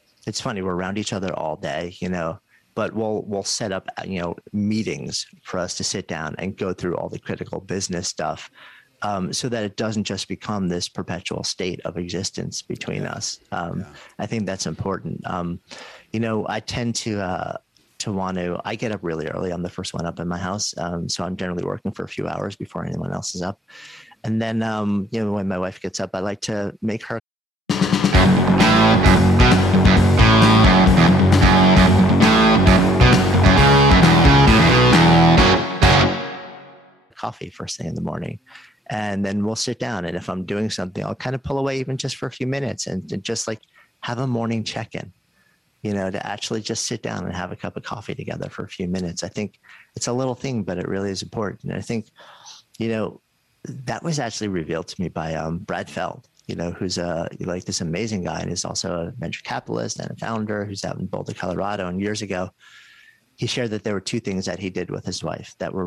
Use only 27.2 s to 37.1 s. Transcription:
27.70 snare
27.81 snare
27.93 snare
28.04 snare
28.14 picked electric bass F#1, distorted electric guitar F#2, kick, open hi-hat
28.26 picked electric bass F#1, distorted electric guitar F#2
28.38 picked electric bass F#1, distorted electric guitar F#2
28.49 picked electric bass F#1, distorted electric guitar F#2
28.60 picked electric bass A1, distorted electric guitar A2, snare, open hi-hat
28.95 picked electric bass F#1, distorted electric guitar F#2
29.06 picked electric bass F#1, distorted electric guitar F#2, kick, open hi-hat
29.17 picked electric bass F#1, distorted electric guitar F#2
29.40 picked electric bass B1, distorted electric guitar B2, kick, snare
29.51 picked electric bass F#1, distorted electric guitar F#2, snare, open hi-hat
29.73 picked electric bass F#1, distorted electric guitar F#2
29.84 picked electric bass F#1, distorted electric guitar F#2, kick
29.97 picked electric bass F#1, distorted electric guitar F#2, kick, open hi-hat
30.18 picked electric bass A1, distorted electric guitar A2, kick
30.42 snare, open hi-hat
30.64 picked electric bass F#1, distorted electric guitar F#2, kick
30.86 picked electric bass F#1, distorted electric guitar F#2, kick, open hi-hat
30.97 picked electric bass E1, distorted electric guitar E2
31.09 picked electric bass F#1, distorted electric guitar F#2
31.20 picked electric bass F#1, distorted electric guitar F#2
31.32 snare, open hi-hat
31.42 picked electric bass F#1, distorted electric guitar F#2, kick
31.76 picked electric bass F#1, distorted electric guitar F#2, kick, open hi-hat
31.87 picked electric bass F#1, distorted electric guitar F#2
31.99 picked electric bass F#1, distorted electric guitar F#2
32.10 picked electric bass F#1, distorted electric guitar F#2
32.20 picked electric bass A1, distorted electric guitar A2, snare, open hi-hat
32.55 picked electric bass F#1, distorted electric guitar F#2
32.66 picked electric bass F#1, distorted electric guitar F#2, kick, open hi-hat
32.77 picked electric bass F#1, distorted electric guitar F#2
33.01 picked electric bass B1, distorted electric guitar B2, kick
33.12 picked electric bass F#1, distorted electric guitar F#2, snare, open hi-hat
33.34 picked electric bass F#1, distorted electric guitar F#2
33.46 picked electric bass F#1, distorted electric guitar F#2, kick
33.57 picked electric bass C#2, distorted electric guitar C#3, kick, open hi-hat
33.91 picked electric bass F#1, distorted electric guitar F#2, kick
34.01 picked electric bass E1, distorted electric guitar E2, snare, open hi-hat
34.24 picked electric bass C#2, distorted electric guitar C#3, kick
34.47 picked electric bass A1, distorted electric guitar A2, kick, open hi-hat
34.58 picked electric bass E1, distorted electric guitar E2
34.69 picked electric bass B1, distorted electric guitar B2
34.92 picked electric bass E1, distorted electric guitar E2, snare, open hi-hat
35.36 picked electric bass F#1, distorted electric guitar F#2 C#3 F#3 A#3 C#4 F#4, kick, snare
35.83 picked electric bass F#1, distorted electric guitar F#2 C#3 F#3 A#3 C#4 F#4, kick, crash

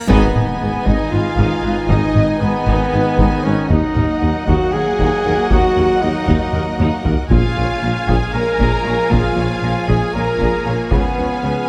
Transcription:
0.08 double bass section G#1, tuba G#1, cello section G#2, trombone section D#3 D#4, string section G#3 G#4 B4 D#5, french horn section B3, trumpet B3, viola section D#4 D#5, violin section B4 G#5, taiko, impact
0.35 double bass section G#1, tuba G#1, cello section G#2, viola section B4, taiko mid
0.61 tuba G#1, double bass section G#1, cello section G#2, viola section G#4
0.85 double bass section G#1, tuba G#1, cello section G#2, french horn section D#4, viola section D#4, trumpet D#4, violin section D#5, taiko
1.11 double bass section G#1, tuba G#1, cello section G#2, french horn section F4, trumpet F4, viola section B4, violin section F5
1.37 double bass section G#1, tuba G#1, cello section G#2, viola section D#4, taiko
1.63 double bass section G#1, tuba G#1, cello section G#2, viola section B4
1.88 double bass section G#1, tuba G#1, cello section G#2, french horn section D#4, trumpet D#4, viola section D#4, violin section D#5, taiko
2.14 double bass section G#1, tuba G#1, cello section G#2, viola section B4, taiko mid
2.40 double bass section G#1, tuba G#1, cello section G#2, trumpet B3, french horn section B3, viola section G#4, violin section B4
2.66 double bass section G#1, tuba G#1, cello section G#2, viola section D#4, taiko
2.92 double bass section G#1, tuba G#1, cello section G#2, viola section B4
3.18 double bass section G#1, tuba G#1, cello section G#2, viola section D#4, taiko
3.44 double bass section G#1, tuba G#1, cello section G#2, trumpet C#4, french horn section C#4, viola section B4, violin section C#5
3.68 double bass section D#2, tuba D#2, cello section D#2, trombone section F#3 A#3, string section A#3 F#4 A#4 D#5, trumpet D#4, viola section D#4 F#5, french horn section D#4, violin section D#5 F#5, taiko
3.95 double bass section D#2, cello section D#2, tuba D#2, viola section A#4, taiko mid
4.22 tuba D#2, double bass section D#2, cello section D#2, viola section F#4
4.47 tuba D#2, cello section D#2, double bass section D#2, viola section D#4, trumpet F#4, french horn section F#4, violin section F#5, taiko
4.72 tuba D#2, cello section D#2, double bass section D#2, french horn section G#4, trumpet G#4, viola section A#4, violin section G#5
4.99 cello section D#2, tuba D#2, double bass section D#2, viola section D#4, taiko
5.24 cello section D#2, tuba D#2, double bass section D#2, viola section A#4
5.50 tuba D#2, cello section D#2, double bass section D#2, viola section D#4, french horn section F#4, trumpet F#4, violin section F#5, taiko
5.76 tuba D#2, cello section D#2, double bass section D#2, viola section A#4
6.01 tuba D#2, cello section D#2, double bass section D#2, french horn section D#4, trumpet D#4, viola section F#4, violin section D#5
6.27 tuba D#2, cello section D#2, double bass section D#2, viola section D#4, taiko
6.54 tuba D#2, double bass section D#2, cello section D#2, viola section A#4, taiko low-mid
6.79 tuba D#2, cello section D#2, double bass section D#2, viola section D#4, taiko low-mid
7.05 cello section D#2, tuba D#2, double bass section D#2, viola section A#4, taiko low
7.30 double bass section A#1, tuba A#1, cello section A#2, timpani A#2, trombone section F3 G#3, string section A#3 F4 G#4 C#5, french horn section F4, trumpet F4, viola section G#4 F5, violin section F5 G#5, taiko
7.57 tuba A#1, double bass section A#1, cello section A#2, viola section C#5
7.82 tuba A#1, double bass section A#1, cello section A#2, viola section A#4
8.07 tuba A#1, double bass section A#1, cello section A#2, trumpet G#4, viola section G#4, french horn section G#4, violin section G#5, taiko
8.33 tuba A#1, double bass section A#1, cello section A#2, trumpet A#4, french horn section A#4, viola section C#5, violin section A#5
8.58 double bass section A#1, tuba A#1, cello section A#2, viola section G#4, taiko
8.85 double bass section A#1, tuba A#1, cello section A#2, viola section C#5
9.10 double bass section A#1, tuba A#1, cello section A#2, trumpet F4, french horn section F4, viola section G#4, violin section F5, taiko
9.36 tuba A#1, double bass section A#1, cello section A#2, viola section C#5
9.62 double bass section A#1, tuba A#1, cello section A#2, viola section A#4
9.87 double bass section A#1, tuba A#1, cello section A#2, trumpet G#4, viola section G#4, french horn section G#4, violin section G#5, taiko
10.14 double bass section A#1, tuba A#1, cello section A#2, trumpet A#4, french horn section A#4, viola section C#5, violin section A#5
10.40 double bass section A#1, tuba A#1, cello section A#2, viola section G#4, taiko
10.65 tuba A#1, double bass section A#1, cello section A#2, trumpet A#3, french horn section A#3, violin section A#4, viola section C#5
10.90 tuba C#2, double bass section C#2, cello section C#3, trombone section F3 G#3, trumpet B3, french horn section B3, string section C#4, viola section F4 F5, violin section B4 G#5, taiko
11.17 tuba C#2, double bass section C#2, cello section C#3, viola section C#5
11.43 tuba C#2, double bass section C#2, cello section C#3, viola section G#4

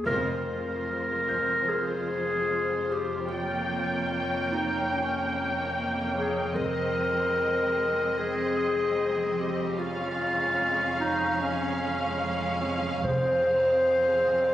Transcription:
0.06 double bass section F1, sub bass F1, cello section F2, viola section G#3 F4, clarinet A#4, violin section C5, taiko
1.28 grand piano G6, taiko
1.69 clarinet G#4
2.91 clarinet G4
3.30 viola section A#3 G5, clarinet F4, violin section C#5
4.53 clarinet D#4
4.93 clarinet C#4
6.15 clarinet G#4
6.55 sub bass F1, double bass section F1, cello section F2, viola section G#3 C4, clarinet A#4, violin section D#5, taiko
8.18 clarinet G#4
8.57 grand piano D#6
9.40 clarinet G4
9.79 viola section C#4, clarinet F4, violin section F5
11.00 clarinet D#4
11.41 clarinet C#4
13.03 double bass section F1, sub bass F1, cello section F2, viola section C4 G#4, clarinet C5, violin section F5, taiko
14.26 taiko

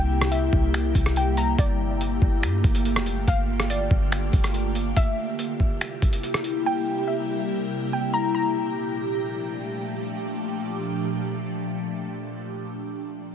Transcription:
Already playing: 808-style bass C2, ambient pad C3 G3 A#3 E4 G4, synth pluck G5
0.21 cross-stick
0.32 synth pluck E5, closed hi-hat
0.53 808-style bass C2, kick
0.74 finger snap, closed hi-hat
0.95 808-style bass C2, kick, closed hi-hat
1.06 cross-stick
1.16 synth pluck G5, closed hi-hat
1.37 synth pluck A#5, closed hi-hat
1.58 808-style bass G1, ambient pad D3 A3 F4, synth pluck D5, kick, closed hi-hat
2.01 closed hi-hat
2.22 808-style bass G1, kick
2.43 808-style bass G2, finger snap, closed hi-hat
2.64 808-style bass G1, kick, closed hi-hat
2.75 closed hi-hat
2.85 closed hi-hat
2.96 808-style bass F1, cross-stick
3.06 closed hi-hat
3.12 808-style bass G1
3.28 808-style bass G1, synth pluck F5, kick, closed hi-hat
3.60 cross-stick
3.70 synth pluck D5, closed hi-hat
3.91 808-style bass G1, kick
4.12 finger snap, closed hi-hat
4.33 808-style bass G1, kick, closed hi-hat
4.44 cross-stick, closed hi-hat
4.54 closed hi-hat
4.75 closed hi-hat
4.97 ambient pad C3 G3 A#3 E4 G4, synth pluck E5, kick, closed hi-hat
5.39 closed hi-hat
5.60 kick
5.81 finger snap, closed hi-hat
6.02 kick, closed hi-hat
6.13 closed hi-hat
6.23 closed hi-hat
6.34 cross-stick
6.44 closed hi-hat
6.66 synth pluck G5
7.07 synth pluck E5
7.93 synth pluck G5
8.14 synth pluck A#5
8.35 ambient pad A#2 F3 A3 D4 G4, synth pluck A#5

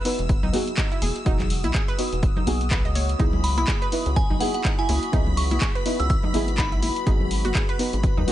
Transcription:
Already playing: ambient pad F#4 D#6, string machine E6
0.04 synth stab B3 D#4 F#4 B4, open hi-hat
0.19 analog synth bass E1, closed hi-hat
0.29 kick, closed hi-hat
0.43 analog synth bass B1, synth arpeggio sound D#4, low conga
0.52 synth stab B3 D#4 F#4 G#4, open hi-hat, high conga
0.67 closed hi-hat
0.77 synth arpeggio sound D#4, kick, clap, closed hi-hat
0.91 synth arpeggio sound E4, closed hi-hat
1.02 analog synth bass E1, synth arpeggio sound G#4, open hi-hat, high conga
1.16 closed hi-hat
1.25 analog synth bass E1, synth stab B3 D#4 F#4 G#4, synth arpeggio sound D#4, kick, closed hi-hat
1.39 clap, closed hi-hat, low conga
1.50 open hi-hat
1.64 analog synth bass B1, synth arpeggio sound E4, closed hi-hat, high conga
1.74 synth arpeggio sound G#4, kick, clap, closed hi-hat
1.88 synth arpeggio sound B4, closed hi-hat
1.98 synth stab B3 D#4 F#4 B4, open hi-hat
2.12 analog synth bass E1, closed hi-hat
2.23 kick, closed hi-hat
2.36 synth arpeggio sound D#4, low conga
2.46 analog synth bass B1, synth stab B3 D#4 F#4 G#4, open hi-hat, high conga
2.61 closed hi-hat
2.71 synth arpeggio sound B4, kick, clap, closed hi-hat
2.85 analog synth bass C#2, synth arpeggio sound D#5, closed hi-hat
2.95 synth arpeggio sound C#5, open hi-hat, high conga
3.09 closed hi-hat
3.18 analog synth bass C#2, synth stab B3 D#4 E4 G#4, synth arpeggio sound D#4, string machine B5, kick, closed hi-hat
3.33 low conga
3.44 synth bell B5, open hi-hat
3.57 analog synth bass B1, synth arpeggio sound E4, synth bell B5, closed hi-hat, high conga
3.68 synth arpeggio sound G#4, kick, clap, closed hi-hat
3.72 ambient pad B4
3.82 synth arpeggio sound B4, closed hi-hat
3.92 synth stab B3 D#4 E4 B4, open hi-hat
4.06 analog synth bass C#2, closed hi-hat
4.16 synth bell G#5, kick, closed hi-hat
4.30 analog synth bass G#1, synth arpeggio sound D#4, low conga
4.39 synth stab B3 D#4 E4 G#4, synth bell F#5, open hi-hat, high conga
4.54 synth bell F#5, closed hi-hat
4.64 synth arpeggio sound D#4, kick, clap, closed hi-hat
4.79 synth arpeggio sound E4, synth bell G#5, closed hi-hat
4.89 analog synth bass C#2, synth arpeggio sound E4, open hi-hat, high conga
5.03 closed hi-hat
5.12 analog synth bass C#2, synth stab B3 D#4 E4 G#4, synth arpeggio sound D#4, kick, closed hi-hat
5.27 low conga
5.37 synth bell C#6, open hi-hat
5.51 analog synth bass B1, synth arpeggio sound E4, closed hi-hat, high conga
5.61 synth arpeggio sound G#4, kick, clap, closed hi-hat
5.75 synth arpeggio sound B4, closed hi-hat
5.85 synth stab B3 D#4 E4 B4, open hi-hat
6.00 analog synth bass C#2, synth bell E6, closed hi-hat
6.10 synth bell E6, kick, closed hi-hat
6.23 synth arpeggio sound D#4, low conga
6.33 analog synth bass G#1, synth stab B3 D#4 E4 G#4, open hi-hat, high conga
6.48 closed hi-hat
6.58 synth arpeggio sound D#4, synth bell B5, kick, clap, closed hi-hat
6.72 synth arpeggio sound E4, closed hi-hat
6.82 synth arpeggio sound E4, open hi-hat, high conga
6.96 closed hi-hat
7.05 analog synth bass G#1, synth stab B3 D#4 F#4 G#4, synth arpeggio sound D#4, kick, closed hi-hat
7.20 low conga
7.31 open hi-hat
7.45 analog synth bass F#1, synth arpeggio sound F#4, closed hi-hat, high conga
7.55 synth arpeggio sound G#4, kick, clap, closed hi-hat
7.69 synth arpeggio sound B4, closed hi-hat
7.79 synth stab B3 D#4 F#4 B4, open hi-hat
7.93 analog synth bass G#1, closed hi-hat
8.03 kick, closed hi-hat
8.17 analog synth bass D#2, synth arpeggio sound D#4, low conga
8.26 synth stab B3 D#4 F#4, open hi-hat, high conga

